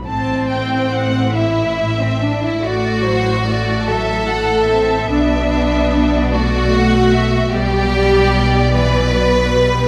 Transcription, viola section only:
X:1
M:12/8
L:1/8
Q:3/8=49
K:Ador
V:1 name="Viola section" clef=bass
z6 A, F, A, F, A, C | B,3 A,3 G,3 E, F, G, |]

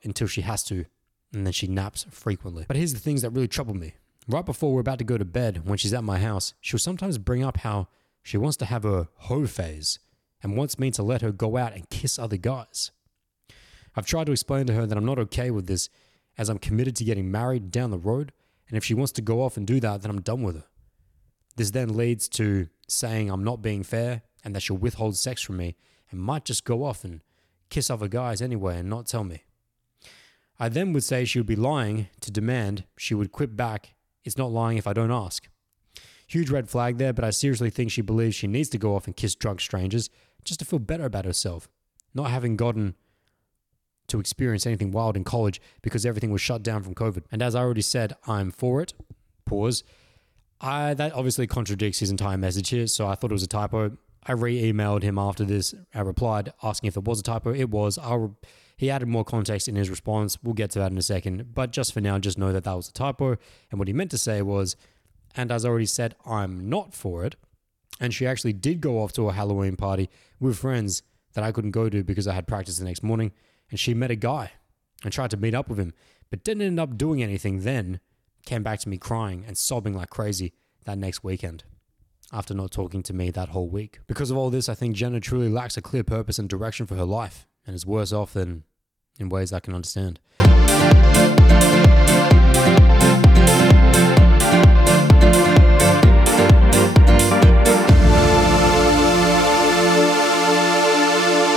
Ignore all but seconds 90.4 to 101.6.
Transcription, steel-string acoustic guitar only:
X:1
M:4/4
L:1/16
Q:1/4=129
K:Dm
V:1 name="Steel-string acoustic guitar"
[F,A,DF] z2 [F,A,DF] z2 [F,A,DF] z2 [F,A,DF]2 [F,A,DF]3 [C,F,A,DA] z | [C,F,G,CF] z2 [C,F,G,CF] z2 [C,F,G,CF] z2 [C,F,G,CF]2 [C,F,G,CF]3 [F,G,CA] z | [F,A,DF] z2 [F,A,DF] z2 [F,A,DF] z2 [F,A,DF]2 [F,A,DF]3 [G,,F,A,DA] z | [G,,G,B,DF] z2 [G,,G,B,DF] z2 [G,,G,B,DF] z2 [G,,G,B,DF]2 z [G,,G,B,DF] z [G,B,DA] z |
[F,A,DF]16- | [F,A,DF]16 |]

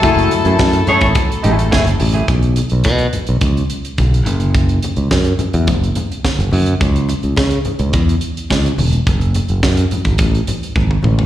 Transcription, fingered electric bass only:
X:1
M:4/4
L:1/16
Q:1/4=106
K:F#dor
V:1 name="Fingered electric bass" clef=bass
F,,,2 z F,, F,,2 z G,,, z2 A,,,2 F,,,2 A,,,2 | B,,,3 B,,, B,,2 z B,,, C,,2 z2 B,,,2 F,,,2- | F,,,3 C,, F,,2 z E,, F,,,2 z3 F,,, F,,2 | C,,3 C,, C,2 z C,, E,,2 z2 C,,2 E,,,2 |
F,,,3 F,,, F,,2 z G,,, A,,,2 z2 G,,,2 A,,,2 |]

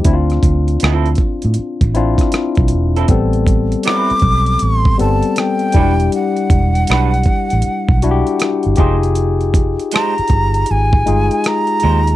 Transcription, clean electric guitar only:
X:1
M:4/4
L:1/16
Q:"Swing 16ths" 1/4=79
K:Am
V:1 name="Clean electric guitar"
z4 [F,CEA] z8 z2 [F,CEA] | z4 [G,CEB] z8 z [G,D^FB] z | z4 [G,D^FB] z8 z [_A,_EGc] z | z4 [_A,_EGc] z8 z [A,EGc] z |]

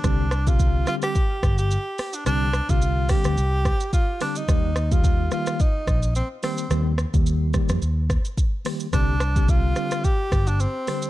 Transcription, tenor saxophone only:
X:1
M:4/4
L:1/16
Q:"Swing 16ths" 1/4=108
K:Cm
V:1 name="Tenor saxophone"
D3 F3 F G4 G4 D | D3 F3 G6 F2 D E- | E3 F3 F2 E4 C2 C2- | C2 z12 z2 |
D4 F4 G3 D C4 |]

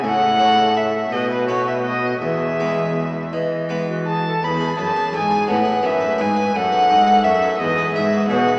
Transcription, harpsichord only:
X:1
M:6/8
L:1/16
Q:3/8=56
K:E
V:1 name="Harpsichord"
z2 [A,Ec]4 z2 [A,B,B]4 | z2 [G,B,B]6 [G,B,B]4 | z G B G A G B, G B, B G B | z B d B c B z B e B c B |]
V:2 name="Harpsichord" clef=bass
A,,6 B,,6 | E,,6 E,6 | E,,2 F,,2 G,,2 A,,2 F,,2 G,,2 | F,,2 G,,2 F,,2 E,,2 G,,2 B,,2 |]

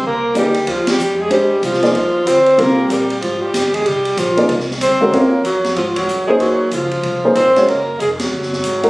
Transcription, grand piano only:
X:1
M:4/4
L:1/8
Q:"Swing" 1/4=188
K:Ebmix
V:1 name="Grand piano"
z2 [B,EA=d] z4 z | [A,=DGc] z2 [B,EA=d] z4 | [G,CFB]3 z4 z | z3 [B,EA=d] z3 [A,_D^FB] |
[CFBd] z6 [B,EAc]- | [B,EAc]2 z3 [B,EAc] z [A,D_Gd] | z6 z [A,D_GB] |]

